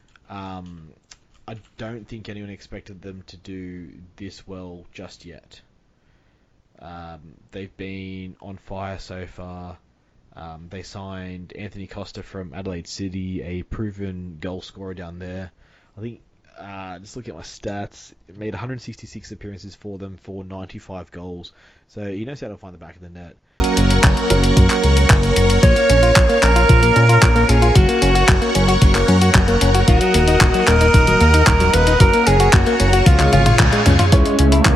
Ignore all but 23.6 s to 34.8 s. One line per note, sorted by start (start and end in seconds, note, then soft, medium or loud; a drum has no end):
23.60 24.27 F#3 medium
23.60 24.27 A#3 medium
23.60 24.27 C#4 medium
23.60 24.27 A#4 medium
23.60 27.71 A#4 medium
23.60 27.71 C#5 medium
23.60 25.59 F#5 medium
23.60 27.71 C#6 medium
23.60 closed hi-hat soft
23.77 23.99 F#1 loud
23.77 closed hi-hat medium
23.90 closed hi-hat soft
24.04 24.15 F#1 medium
24.04 kick loud
24.04 clap loud
24.04 closed hi-hat medium
24.17 closed hi-hat soft
24.30 24.52 F#1 loud
24.30 25.60 F#3 medium
24.30 25.60 A#3 medium
24.30 25.60 C#4 medium
24.30 25.60 A#4 medium
24.30 closed hi-hat medium
24.44 closed hi-hat soft
24.57 24.68 F#2 medium
24.57 kick loud
24.57 closed hi-hat medium
24.70 clap soft
24.70 closed hi-hat soft
24.83 25.05 C#2 medium
24.83 closed hi-hat soft
24.97 closed hi-hat soft
25.10 25.32 F#1 loud
25.10 kick loud
25.10 clap loud
25.10 closed hi-hat medium
25.23 closed hi-hat soft
25.36 25.58 F#1 medium
25.36 closed hi-hat medium
25.50 closed hi-hat soft
25.63 25.74 A#1 loud
25.63 25.75 F3 medium
25.63 26.44 C#5 loud
25.63 27.73 F5 medium
25.63 kick loud
25.63 closed hi-hat medium
25.76 25.88 A#3 medium
25.76 closed hi-hat soft
25.90 26.11 A#1 loud
25.90 25.97 C#4 medium
25.90 closed hi-hat medium
26.03 26.11 F4 medium
26.03 closed hi-hat soft
26.16 26.27 A#1 loud
26.16 26.21 F3 medium
26.16 kick loud
26.16 clap loud
26.16 closed hi-hat medium
26.29 26.37 A#3 loud
26.29 closed hi-hat soft
26.43 26.64 A#1 loud
26.43 26.50 C#4 medium
26.43 27.51 A#4 loud
26.43 clap medium
26.43 closed hi-hat medium
26.56 26.61 F4 medium
26.56 closed hi-hat soft
26.69 26.91 A#1 medium
26.69 26.81 F3 medium
26.69 kick loud
26.69 closed hi-hat medium
26.83 26.94 A#3 medium
26.83 closed hi-hat soft
26.96 27.18 A#2 medium
26.96 27.04 C#4 medium
26.96 closed hi-hat soft
27.09 27.17 F4 medium
27.09 closed hi-hat soft
27.22 27.44 A#1 medium
27.22 27.27 F3 medium
27.22 kick loud
27.22 clap loud
27.22 closed hi-hat medium
27.36 27.43 A#3 loud
27.36 closed hi-hat soft
27.49 27.71 A#1 loud
27.49 27.57 C#4 medium
27.49 27.77 G#4 medium
27.49 closed hi-hat medium
27.62 27.67 F4 medium
27.62 closed hi-hat soft
27.75 27.86 F#1 medium
27.75 27.87 F#3 medium
27.75 28.55 F#4 medium
27.75 33.03 A#4 medium
27.75 29.86 C#5 medium
27.75 29.86 F#5 medium
27.75 29.86 C#6 medium
27.75 kick loud
27.75 closed hi-hat medium
27.89 28.00 A#3 medium
27.89 closed hi-hat soft
28.02 28.24 F#1 loud
28.02 28.10 C#4 medium
28.02 closed hi-hat medium
28.15 28.23 F#4 medium
28.15 closed hi-hat soft
28.28 28.39 F#1 medium
28.28 28.33 F#3 medium
28.28 kick loud
28.28 clap loud
28.28 closed hi-hat medium
28.42 28.49 A#3 loud
28.42 closed hi-hat soft
28.55 28.77 F#1 loud
28.55 28.63 C#4 medium
28.55 closed hi-hat medium
28.68 28.73 F#4 medium
28.68 closed hi-hat soft
28.82 29.03 F#1 medium
28.82 28.93 F#3 medium
28.82 kick loud
28.82 closed hi-hat medium
28.95 29.06 A#3 medium
28.95 clap soft
28.95 closed hi-hat soft
29.08 29.30 F#2 medium
29.08 29.16 C#4 medium
29.08 closed hi-hat soft
29.21 29.29 F#4 medium
29.21 closed hi-hat soft
29.35 29.56 F#1 medium
29.35 29.39 F#3 medium
29.35 kick loud
29.35 clap loud
29.35 closed hi-hat medium
29.48 29.56 A#3 loud
29.48 closed hi-hat soft
29.61 29.83 F#1 loud
29.61 29.69 C#4 medium
29.61 closed hi-hat medium
29.74 29.79 F#4 medium
29.74 closed hi-hat soft
29.88 29.99 D#1 loud
29.88 29.99 D#3 medium
29.88 30.69 F#4 loud
29.88 31.98 D#5 medium
29.88 33.03 F#5 medium
29.88 31.98 D#6 medium
29.88 kick loud
29.88 closed hi-hat medium
30.01 30.13 F#3 medium
30.01 closed hi-hat soft
30.14 30.36 D#1 loud
30.14 30.22 A#3 medium
30.14 closed hi-hat medium
30.27 30.35 D#4 medium
30.27 closed hi-hat soft
30.41 30.52 D#1 medium
30.41 30.46 D#3 medium
30.41 kick loud
30.41 clap loud
30.41 closed hi-hat medium
30.54 30.62 F#3 medium
30.54 closed hi-hat soft
30.67 30.89 D#1 medium
30.67 30.75 A#3 medium
30.67 31.47 A#4 loud
30.67 clap medium
30.67 closed hi-hat medium
30.81 30.85 D#4 medium
30.81 closed hi-hat soft
30.94 31.16 D#1 medium
30.94 31.06 D#3 medium
30.94 kick loud
30.94 closed hi-hat medium
31.07 31.19 F#3 medium
31.07 closed hi-hat soft
31.21 31.42 D#2 loud
31.21 31.28 A#3 medium
31.21 closed hi-hat soft
31.34 31.42 D#4 medium
31.34 closed hi-hat soft
31.47 31.69 D#1 medium
31.47 31.52 D#3 medium
31.47 31.75 A#4 loud
31.47 kick loud
31.47 clap loud
31.47 closed hi-hat medium
31.60 31.68 F#3 loud
31.60 closed hi-hat soft
31.74 31.95 D#1 loud
31.74 31.82 A#3 medium
31.74 32.02 B4 loud
31.74 closed hi-hat medium
31.87 31.92 D#4 medium
31.87 closed hi-hat soft
32.00 32.11 F#1 loud
32.00 32.12 F#3 medium
32.00 32.28 A#4 loud
32.00 34.11 C#5 medium
32.00 34.10 C#6 medium
32.00 kick loud
32.00 closed hi-hat medium
32.14 32.25 A#3 medium
32.14 closed hi-hat soft
32.27 32.48 F#1 loud
32.27 32.35 C#4 medium
32.27 32.55 G#4 loud
32.27 closed hi-hat medium
32.40 32.48 F#4 medium
32.40 closed hi-hat soft
32.53 32.64 F#1 loud
32.53 32.58 F#3 medium
32.53 33.08 F#4 medium
32.53 kick loud
32.53 clap loud
32.53 closed hi-hat medium
32.66 32.74 A#3 loud
32.66 closed hi-hat soft
32.80 33.02 F#1 medium
32.80 32.88 C#4 medium
32.80 closed hi-hat medium
32.93 32.98 F#4 medium
32.93 closed hi-hat soft
33.06 33.28 C#2 medium
33.06 33.18 F3 medium
33.06 33.32 F4 medium
33.06 34.11 G#4 medium
33.06 34.12 F5 medium
33.06 kick loud
33.06 closed hi-hat medium
33.06 high tom medium
33.20 33.31 G#3 medium
33.20 clap soft
33.20 closed hi-hat soft
33.20 high tom medium
33.33 33.55 G#1 loud
33.33 33.41 C#4 medium
33.33 33.82 F4 medium
33.33 closed hi-hat soft
33.33 high tom medium
33.46 33.54 F4 medium
33.46 closed hi-hat soft
33.46 mid tom medium
33.59 33.70 C#2 loud
33.59 33.64 F3 medium
33.59 kick loud
33.59 clap loud
33.59 closed hi-hat medium
33.59 mid tom medium
33.72 33.80 G#3 loud
33.72 closed hi-hat soft
33.86 33.97 C#2 medium
33.86 33.94 C#4 medium
33.86 closed hi-hat medium
33.86 mid tom loud
33.99 34.04 F4 medium
33.99 closed hi-hat soft
33.99 mid tom medium
34.12 34.23 C#2 loud
34.12 34.24 E3 medium
34.12 34.75 G#3 medium
34.12 34.75 C#4 medium
34.12 34.75 E4 medium
34.12 34.75 G#4 medium
34.12 34.75 C#5 medium
34.12 34.75 E5 medium
34.12 34.75 G#5 medium
34.12 kick loud
34.12 closed hi-hat medium
34.12 riser medium
34.26 34.37 G#3 medium
34.26 closed hi-hat soft
34.39 34.61 C#2 loud
34.39 34.47 C#4 medium
34.39 closed hi-hat medium
34.52 34.60 E4 medium
34.52 closed hi-hat soft
34.65 34.75 C#2 medium
34.65 34.70 E3 medium
34.65 kick loud
34.65 clap loud
34.65 closed hi-hat medium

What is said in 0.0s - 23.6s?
Um, I don't think anyone expected them to do this well just yet. Um, they've been on fire so far. Um, they signed Anthony Costa from Adelaide City, a proven goal scorer down there. I think, uh, just looking at my stats, made 166 appearances for them for 95 goals. So he knows how to find the back of the net.